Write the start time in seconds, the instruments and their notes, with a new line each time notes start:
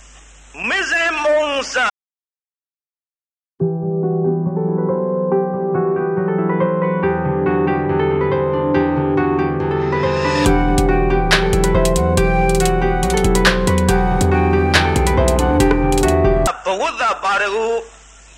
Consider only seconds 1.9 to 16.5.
3.60 harp E3 G4
3.82 harp G3
4.03 harp F#4
4.24 harp B3 G4
4.45 harp F#3
4.56 harp A4
4.68 harp E4
4.78 harp B4
4.89 harp E3 C5
5.32 harp G4
5.53 harp G3
5.74 harp E3 F#4
5.96 harp B3 G4
6.17 harp F#3
6.28 harp A4
6.38 harp E4
6.49 harp B4
6.60 harp F#3 C5
6.82 harp F#4 B4
7.02 harp E2 G4
7.25 harp D3
7.46 harp E2 F#4
7.67 harp G3 G4
7.89 harp E2
7.99 harp A4
8.10 harp C4
8.21 harp B4
8.31 harp E2 C5
8.53 harp D4
8.74 harp E2 G4
8.96 harp D3
9.17 harp E2 F#4
9.39 harp G3 G4
9.60 harp E2, reverse cymbal
9.71 harp A4
9.82 harp C4
9.92 harp B4
10.03 harp E2 C5
10.24 harp D4 B4
10.46 808-style bass E1, harp E3 G4, flute F#5, closed hi-hat
10.68 harp G3
10.78 808-style bass E1, closed hi-hat
10.89 harp F#4, flute G5
11.10 harp B3 G4
11.21 808-style bass D1
11.31 harp F#3, clap
11.37 808-style bass E1
11.42 harp A4
11.53 808-style bass E1, harp E4, closed hi-hat
11.64 harp B4, closed hi-hat
11.74 808-style bass E1, harp E3 C5, flute E5
11.85 closed hi-hat
11.96 808-style bass E2, flute F#5, closed hi-hat
12.17 808-style bass E1, harp G4, flute G5, closed hi-hat
12.39 harp G3
12.49 closed hi-hat
12.55 closed hi-hat
12.60 harp E3 F#4, flute F#5, closed hi-hat
12.65 closed hi-hat
12.81 harp B3 G4
13.02 808-style bass B1, harp F#3, closed hi-hat
13.10 808-style bass E1, harp A4, closed hi-hat
13.17 closed hi-hat
13.24 808-style bass E1, harp E4, closed hi-hat
13.35 harp B4, closed hi-hat
13.46 harp F#3 C5, clap
13.67 808-style bass E2, harp F#4 B4, closed hi-hat
13.78 closed hi-hat
13.88 808-style bass E1, harp E2 G4, flute F#5, closed hi-hat
14.10 harp D3
14.21 808-style bass E2, closed hi-hat
14.31 harp E2 F#4, flute G5
14.53 harp G3 G4
14.74 harp E2, clap
14.85 harp A4
14.96 808-style bass B1, harp C4, closed hi-hat
15.07 harp B4, closed hi-hat
15.17 808-style bass B1, harp E2 C5, flute E5
15.28 closed hi-hat
15.39 harp D4, flute F#5, closed hi-hat
15.49 808-style bass E2
15.60 808-style bass E1, harp E2 G4, flute G5, closed hi-hat
15.71 cross-stick
15.82 harp D3
15.92 closed hi-hat
15.98 closed hi-hat
16.03 harp E2 F#4, 808-style bass E2, flute E5, closed hi-hat
16.08 closed hi-hat
16.24 808-style bass E1, harp G3 G4